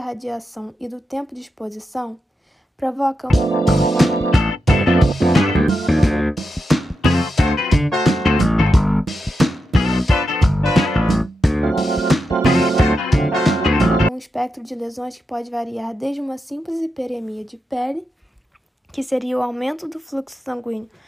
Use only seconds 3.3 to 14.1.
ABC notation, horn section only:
X:1
M:4/4
L:1/16
Q:"Swing 16ths" 1/4=89
K:G
V:1 name="Horn section"
z16 | z8 [A,Fc] z2 [A,Fc]3 z2 | z8 [=F,DB] z2 [F,DB]3 z2 | z8 [A,Fc] z2 [A,Fc]3 z2 |]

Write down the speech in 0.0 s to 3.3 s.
radiação e do tempo de exposição, provoca